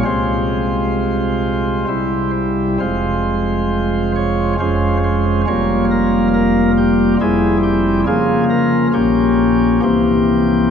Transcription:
<<
  \new Staff \with { instrumentName = "Pipe organ" } { \time 3/4 \key f \minor \tempo 4 = 68 c''2~ c''8 r8 | c''4. des''8 c''8 c''8 | des''8 bes'8 bes'8 g'8 aes'8 g'8 | aes'8 bes'8 g'4 g'4 | }
  \new Staff \with { instrumentName = "Pipe organ" } { \clef bass \time 3/4 \key f \minor <c, c aes c' f'>2 <c, c g c' e'>4 | <f,, f, aes c' f'>2 <f,, f, aes des' f'>4 | <f,, f, g bes f'>2 <f,, f, g c' e'>4 | <des f bes f'>4 <bes,, bes, f bes des'>4 <c, c e bes c'>4 | }
>>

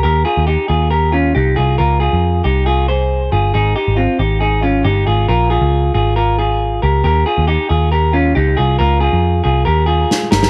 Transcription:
<<
  \new Staff \with { instrumentName = "Clean electric guitar" } { \time 4/4 \key ees \mixolydian \tempo 4 = 137 <g' bes'>8 <f' aes'>8 <ees' g'>8 <f' aes'>8 <g' bes'>8 <des' f'>8 <ees' g'>8 <f' aes'>8 | <f' bes'>8 <f' aes'>4 <ees' g'>8 <f' aes'>8 <aes' c''>4 <f' aes'>8 | <ees' aes'>8 <ees' g'>8 <c' f'>8 <ees' g'>8 <ees' aes'>8 <des' f'>8 <ees' g'>8 <f' aes'>8 | <f' bes'>8 <f' aes'>4 <f' aes'>8 <f' bes'>8 <f' aes'>4 <g' bes'>8 |
<g' bes'>8 <f' aes'>8 <ees' g'>8 <f' aes'>8 <g' bes'>8 <des' f'>8 <ees' g'>8 <f' aes'>8 | <f' bes'>8 <f' aes'>4 <f' aes'>8 <g' bes'>8 <f' aes'>4 <g' bes'>8 | }
  \new Staff \with { instrumentName = "Picked electric bass" } { \clef bass \time 4/4 \key ees \mixolydian ees,8 r16 ees,8 r16 ees,4. c,8 c,8 | des,8. f,8. c,2 g,,8 | aes,,8 r16 aes,,8 r16 aes,,4. g,,8 aes,,8 | bes,,8. des,8. aes,,2 des,8 |
ees,8 r16 ees,8 r16 ees,4. des,8 c,8 | des,8. f,8. c,8 ees,4 r8 g,,8 | }
  \new DrumStaff \with { instrumentName = "Drums" } \drummode { \time 4/4 r4 r4 r4 r4 | r4 r4 r4 r4 | r4 r4 r4 r4 | r4 r4 r4 r4 |
r4 r4 r4 r4 | r4 r4 r4 sn8 sn16 sn16 | }
>>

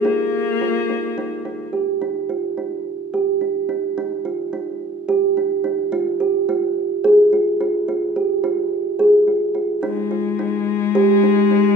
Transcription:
<<
  \new Staff \with { instrumentName = "Kalimba" } { \time 7/8 \key ees \major \tempo 4 = 107 ees'4 f'8 ees'8 ees'8 ees'8 g'8 | ees'8 f'8 ees'4 g'8 ees'8 ees'8 | ees'8 f'8 ees'4 g'8 ees'8 ees'8 | f'8 g'8 f'4 aes'8 f'8 f'8 |
f'8 g'8 f'4 aes'8 f'8 f'8 | ees'8 f'8 ees'4 g'8 ees'8 ees'8 | }
  \new Staff \with { instrumentName = "Viola" } { \time 7/8 \key ees \major bes2. r8 | r2. r8 | r2. r8 | r2. r8 |
r2. r8 | aes2.~ aes8 | }
>>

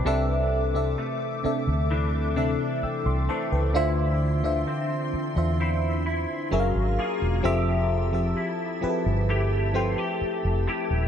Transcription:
<<
  \new Staff \with { instrumentName = "Ambient pad" } { \time 4/4 \key c \major \tempo 4 = 65 << { <a' d'''>1 | <d' c'''>2. <gis' ais''>4 | <g' a''>1 | } \\ { e''1~ | e''2. eis''4 | e''1 | } >> }
  \new Staff \with { instrumentName = "FM electric piano" } { \time 4/4 \key c \major << { <b' g''>16 r2 r8. <g'' e'''>16 <e'' c'''>16 <c'' a''>16 <b' g''>16~ | <b' g''>16 r2. r8. | r1 | } \\ { <c c' d' a' e''>8 r16 <c c' d' a' e''>8 r16 <c c' d' a' e''>8. r16 <c c' d' a' e''>4~ <c c' d' a' e''>16 r16 | <d d' f' c'' e''>8 r16 <d d' f' c'' e''>8. r16 <d d' f' c'' e''>4~ <d d' f' c'' e''>16 <fis cis' gis' ais' e'' eis''>8. r16 | <f c' g' a' e''>8 r16 <f c' g' a' e''>8 r16 <f c' g' aes' a' b'>8. r16 <f c' g' a' g''>4~ <f c' g' a' g''>16 r16 | } >> }
  \new Staff \with { instrumentName = "Clean electric guitar" } { \time 4/4 \key c \major <c d'>4 a4 <e a d'>8 d'4 <e a d'>8 | <d e'>4 c'4 <c' e'>8 e'8 fis8 <ais eis' gis'>8 | <f g'>4 e'4 <a e' g'>8 f'16 g'8. <a e' g'>8 | }
  \new Staff \with { instrumentName = "Fingered electric bass" } { \clef bass \time 4/4 \key c \major c,4 r8. d,4 r8 c,16 r16 des,16 | d,4 r8. e,4 r16 fis,,16 gis,,16 r16 e,,16 | f,,4 r8. g,,4 r8 f,,16 r16 ees,,16 | }
>>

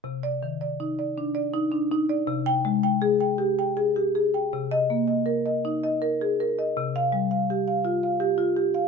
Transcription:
\new Staff \with { instrumentName = "Marimba" } { \time 6/8 \key c \minor \tempo 4. = 54 << { r16 d''8 r2 r16 | r16 g''8 r2 r16 | r16 ees''8 r2 r16 | r16 f''8 r2 r16 | } \\ { c8 ees16 d''16 ees'16 d''16 d'16 d''16 ees'16 d'16 ees'16 d''16 | c8 aes16 g''16 aes'16 g''16 g'16 g''16 aes'16 g'16 aes'16 g''16 | c8 bes16 ees''16 bes'16 ees''16 ees'16 ees''16 bes'16 aes'16 bes'16 ees''16 | c8 g16 f''16 g'16 f''16 f'16 f''16 g'16 f'16 g'16 f''16 | } >> }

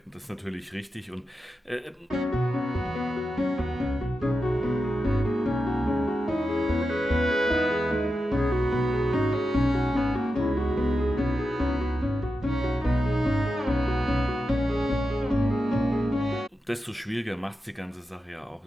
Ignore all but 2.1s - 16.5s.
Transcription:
<<
  \new Staff \with { instrumentName = "Clarinet" } { \time 5/4 \key b \major \tempo 4 = 146 r1 r4 | gis'8 fis'2~ fis'8 cis'2 | e'4~ \tuplet 3/2 { e'8 cis''16 b'8.~ } b'2~ b'8 r8 | gis'8 fis'2~ fis'8 cis'2 |
e'8 fis'4 r2. r8 | r1 r4 | r1 r4 | }
  \new Staff \with { instrumentName = "Grand piano" } { \time 5/4 \key b \major cis'8 fis'8 cis'8 fis'8 b8 fis'8 cis'8 fis'8 cis'8 fis'8 | cis'8 fis'8 b8 gis'8 cis'8 gis'8 cis'8 fis'8 cis'8 fis'8 | dis'8 gis'8 b8 gis'8 b8 gis'8 dis'8 gis'8 dis'8 gis'8 | cis'8 fis'8 b8 gis'8 cis'8 gis'8 cis'8 fis'8 cis'8 fis'8 |
cis'8 fis'8 b8 gis'8 cis'8 gis'8 cis'8 fis'8 cis'8 fis'8 | cis'8 fis'8 b8 gis'8 cis'8 gis'8 cis'8 fis'8 cis'8 fis'8 | cis'8 gis'8 cis'8 gis'8 cis'8 gis'8 cis'8 gis'8 cis'8 fis'8 | }
  \new Staff \with { instrumentName = "Viola" } { \time 5/4 \key b \major cis'8 b2~ b8 cis'8 b4 r8 | gis2 b8 ais4. gis4 | cis'2. b4 gis4 | b2 dis'8 cis'4. b8 ais8 |
gis2 b2~ b8 r8 | cis'4 dis'2 b2 | cis'2 ais2 cis'4 | }
  \new Staff \with { instrumentName = "Woodwind section" } { \time 5/4 \key b \major << { <fis fis'>1~ <fis fis'>4 | <cis dis'>1~ <cis dis'>4 | <e e'>1~ <e e'>4 | <cis dis'>1~ <cis dis'>4 |
<fis dis' e'>1~ <fis dis' e'>4 | <cis dis'>1~ <cis dis'>4 | <ais, cis'>1~ <ais, cis'>4 | } \\ { b1~ b4 | gis1~ gis4~ | gis1~ gis4~ | gis1~ gis4 |
b1~ b4 | gis1~ gis4 | gis1~ gis4 | } >> }
  \new Staff \with { instrumentName = "Upright bass" } { \clef bass \time 5/4 \key b \major fis8 b,8 r8 fis,16 e,4~ e,16 fis16 r16 dis,8 cis,8 b,,8 | b,,4 b,,4 gis,,8 r8 b,,4 dis,8 r8 | e,4 e,4 dis,8 r8 e,4 dis,8 r8 | b,,4 b,,4 gis,,8 r8 b,,4 gis,,8 r8 |
cis,4 cis,4 b,,8 r8 cis,4 gis,,8 ais,,8 | b,,4 b,,4 gis,,8 r8 b,,4 b,,8 r8 | ais,,4 ais,,4 gis,,8 r8 ais,,4 gis,,8 r8 | }
>>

